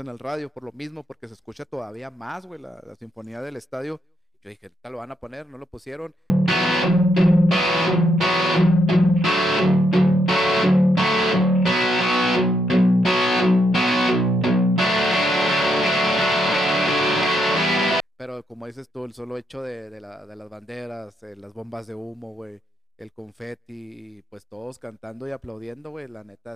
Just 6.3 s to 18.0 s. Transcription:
Already playing: D3 F#3
6.48 E3 F#3 B3
6.82 E3 F#3
7.16 E3 F#3
7.51 E3 F#3 B3
7.86 E3 F#3
8.21 E3 F#3 B3
8.55 E3 F#3
8.89 E3 F#3
9.24 D3 F#3 A3
9.59 D3 F#3
9.93 D3 F#3
10.28 D3 F#3 A3
10.63 D3 F#3
10.97 D3 F#3 A3
11.32 D3 F#3
11.65 B2 F#3 B3
12.00 B2 F#3 B3
12.35 B2 F#3
12.70 B2 F#3
13.05 B2 F#3 B3
13.40 B2 F#3
13.74 B2 F#3 B3
14.08 B2 F#3
14.44 B2 F#3
14.78 D3 F#3 A3 D4
15.13 D3 F#3 A3 D4
15.49 D3 F#3 A3 D4
15.83 D3 F#3 A3 D4
16.18 D3 F#3 A3 D4
16.53 D3 F#3 A3 D4
16.87 D3 F#3 A3 D4
17.22 D3 F#3 A3 D4
17.56 E3 G3 B3 E4
17.91 E3 G3 B3 E4

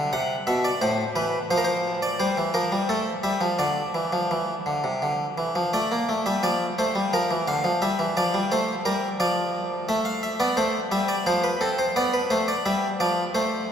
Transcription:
Already playing: D3 E5
0.13 C3 F#5
0.47 B2 E5
0.64 D5
0.81 A2 C5
1.16 E3 B4
1.51 F3 C5
1.57 A#4
1.64 C5
2.02 D5
2.20 G3 C5
2.37 E3
2.54 F3 A#4
2.72 G3
2.89 A3 A4
3.23 G3 E5
3.41 F3
3.59 D3 D5
3.95 E3
4.13 F3
4.31 E3
4.66 D3
4.84 C3
5.02 D3
5.38 E3
5.55 F3
5.73 A3 D5
5.91 A#3
6.09 A3
6.26 G3 E5
6.43 F3 D5
6.78 A3 C5
6.95 G3
7.13 F3 A#4
7.31 E3
7.48 D3 F5
7.64 F3
7.82 G3 E5
7.99 E3
8.17 F3 D5
8.34 G3
8.52 A3 C5
8.85 G3 A#4
9.20 F3 D5
9.89 A3 E5
10.05 F5
10.23 E5
10.40 B3 D5
10.57 A3 C5
10.92 G3 E5
11.08 D5
11.26 F3 C5
11.44 B4
11.61 C4 A4
11.79 C5
11.96 B3 D5
12.14 B4
12.30 A3 C5
12.48 D5
12.66 G3 E5
13.00 F3 D5
13.35 A3 C5

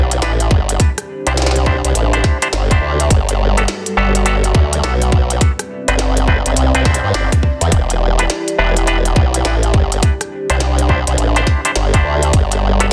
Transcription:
Already playing: B1 E4 G4 D5
0.11 closed hi-hat
0.22 A1 D4 E4 G4 B4, snare, closed hi-hat
0.40 closed hi-hat
0.51 G1, kick
0.69 closed hi-hat
0.79 D4 G4 C5, kick, closed hi-hat
0.98 cross-stick, closed hi-hat
1.27 C2 D4 E4 G4 C5, closed hi-hat
1.37 snare, closed hi-hat
1.42 snare
1.46 snare
1.51 snare
1.56 closed hi-hat
1.66 D4 E4 G4 C5, kick
1.84 C2, closed hi-hat
1.95 A1, closed hi-hat
2.13 D4 E4 G4 C5, closed hi-hat
2.24 kick, cross-stick, snare
2.42 D4 E4 G4 C5, closed hi-hat
2.53 G1, snare, closed hi-hat
2.71 D4 E4 G4 C5, kick, closed hi-hat
2.82 D2
3.00 closed hi-hat
3.10 G1 G3 F#4 A4 B4, kick, closed hi-hat
3.29 closed hi-hat
3.57 B3 F#4 G4 A4, closed hi-hat
3.68 snare, closed hi-hat
3.86 closed hi-hat
3.97 G1 B3 F#4 G4 A4
4.15 closed hi-hat
4.26 B3 F#4 G4 A4, closed hi-hat
4.44 closed hi-hat
4.54 D2, kick
4.73 closed hi-hat
4.83 B1 B3 F#4 G4 A4, snare, closed hi-hat
5.02 closed hi-hat
5.12 B1, kick
5.30 closed hi-hat
5.41 C4 D5 E5, kick, closed hi-hat
5.59 cross-stick, closed hi-hat
5.88 G1 C4 D4 E4 B4, closed hi-hat
5.99 snare, closed hi-hat
6.17 closed hi-hat
6.28 C4 D4 E4 B4, kick
6.46 G1, closed hi-hat
6.57 C2, closed hi-hat
6.75 C2 C4 D4 E4 B4, closed hi-hat
6.85 C4 D4 E4 C5, kick, cross-stick, snare
6.90 cross-stick
6.94 cross-stick, closed hi-hat
6.99 cross-stick
7.03 G2
7.14 G1 C4 D4 E4 D5, snare, closed hi-hat
7.32 kick, closed hi-hat
7.43 kick
7.61 E2, closed hi-hat
7.72 E1 E4 G4, kick, closed hi-hat
7.90 closed hi-hat
8.19 D4 E4 G4 B4, closed hi-hat
8.30 snare, closed hi-hat
8.48 closed hi-hat
8.58 E1 D4 E4 G4 B4
8.77 closed hi-hat
8.87 D4 E4 G4 B4, closed hi-hat
9.05 closed hi-hat
9.16 B1, kick
9.34 closed hi-hat
9.45 A1 D4 E4 G4 B4, snare, closed hi-hat
9.63 closed hi-hat
9.74 G1, kick
9.92 closed hi-hat
10.03 D4 C5, kick, closed hi-hat
10.21 cross-stick, closed hi-hat
10.50 C2 D4 E4 G4 C5, closed hi-hat
10.60 snare, closed hi-hat
10.79 closed hi-hat
10.89 D4 E4 G4 C5, kick
11.07 C2, closed hi-hat
11.18 A1, closed hi-hat
11.36 D4 E4 G4 C5, closed hi-hat
11.47 kick, cross-stick, snare
11.65 D4 E4 G4 C5, closed hi-hat
11.75 G1, snare, closed hi-hat
11.94 D4 E4 G4 C5, kick, closed hi-hat
12.04 D2
12.23 closed hi-hat
12.33 G1 G3 F#4 A4 B4, kick, closed hi-hat
12.52 closed hi-hat
12.80 B3 F#4 G4 A4, closed hi-hat

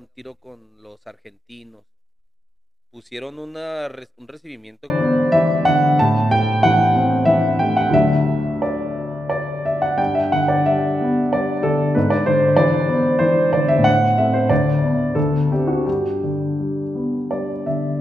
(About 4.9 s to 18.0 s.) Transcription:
Already playing: G#2 D3 E3 B4 C5 D5
5.00 B3
5.32 E3 E5
5.65 D3 F#5
5.99 A2 A5
6.31 A3 G5
6.63 E3 F#5
6.96 C4
7.25 E3 E5
7.59 A3 G5
7.77 F#5
7.90 D2 F#3 A3 D4 E5
8.62 D5
9.30 D5
9.65 E5
9.82 F#5
9.98 G2 G5
10.15 E5
10.32 D3 F#5
10.48 D5
10.66 G3 E5
11.01 B3
11.33 G3 D5
11.63 D3 A4
11.95 G#2 B4
12.10 D5
12.26 D3 C5
12.56 E3 D5
12.88 B3
13.19 E3 C5
13.53 D3 D5
13.68 E5
13.78 A2
13.84 F#5
14.18 A3 C4 E5
14.33 C5
14.49 D2 D5
14.83 B3 D4
15.15 D2 A4
15.52 C4 D4 G4
15.67 F#4
15.86 G2 G4
16.23 D3
16.60 G3
16.95 B3
17.31 G3 D5
17.66 D3 E5

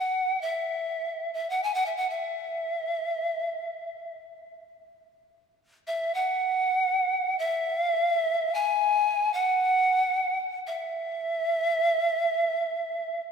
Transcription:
Already playing: F#5
0.41 E5
1.34 E5
1.50 F#5
1.63 G#5
1.74 F#5
1.86 E5
1.97 F#5
2.10 E5
5.87 E5
6.14 F#5
7.39 E5
8.03 F5
8.15 E5
8.54 G#5
9.34 F#5
10.67 E5

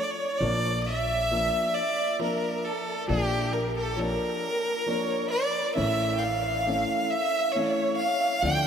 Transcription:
0.03 D5
0.10 C#5
0.38 A#1 F3 C#5 D5
0.42 A#3 D4
0.50 D5
0.82 E5
0.86 E5
1.31 F3 A#3 D4
1.67 E5
1.74 D5
2.19 F3 A#3 D4 A#4
2.65 A4
3.08 A#1 F3 A#3 D4 G4
3.53 A#4
3.77 A4
3.96 F3 A#3 D4 A#4 C#5
4.00 A4
4.11 A#4
4.86 F3 A#3 D4 C#5
5.28 D5 E5
5.34 D5
5.75 A1 E3 A3 C#4 E5
6.15 F5 G5
6.23 F5
6.66 E3 A3 C#4
7.10 E5
7.52 E3 C#5
7.56 A3 C#4 C#5
7.97 F5
8.01 F5
8.42 D2 F3 A3 D4 G5
8.46 G5

